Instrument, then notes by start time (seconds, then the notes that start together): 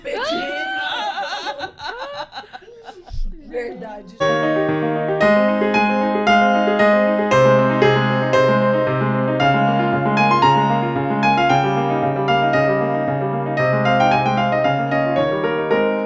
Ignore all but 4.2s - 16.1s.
grand piano
Already playing: D#3 C#5
4.29 A#3
4.43 D#4
4.56 G4
4.68 D#3
4.82 A#3
4.96 D#4
5.08 G4
5.21 G#3 D#5
5.36 C4
5.48 D#4
5.61 G#4
5.74 G#3 G#5
5.89 C4
6.01 D#4
6.15 G#4
6.27 G#3 F5
6.41 C4
6.55 D#4
6.67 G#4
6.79 G#3 D#5
6.93 C4
7.07 D#4
7.19 G#4
7.31 C3 C5
7.45 G#3
7.58 C4
7.70 D#4
7.82 C3 G#4
7.96 G#3
8.09 C4
8.22 D#4
8.33 C3 C5
8.48 G#3
8.61 C4
8.73 D#4
8.87 C3
9.01 G#3
9.14 C4
9.28 D#4
9.40 C#3 F5
9.54 G#3
9.67 A#3
9.79 F4
9.93 C#3
10.05 G#3
10.17 A#3 G#5
10.31 F4 C6
10.42 C#3 A#5
10.56 G#3
10.69 A#3
10.82 F4
10.96 C#3
11.10 G#3
11.23 A#3 G#5
11.37 F4 F5
11.49 C#3 G5
11.64 G3
11.76 A#3
11.90 D#4
12.03 C#3
12.16 G3
12.28 A#3 F5
12.42 D#4
12.53 C#3 D#5
12.68 G3
12.81 A#3
12.94 D#4
13.08 C#3
13.21 G3
13.33 A#3
13.46 D#4
13.57 C3 D#5
13.73 G#3
13.85 C4 F5
14.00 D#4 G5
14.11 C3 G#5
14.25 G#3 G5
14.37 C4 F5
14.52 D#4 D#5
14.64 C#3 F5
14.79 A#3
14.91 C#4 D#5
15.06 F4
15.16 D#3 C#5
15.31 G3
15.44 A#3 A#4
15.58 D#4
15.71 G#3 C4 D#4 A#4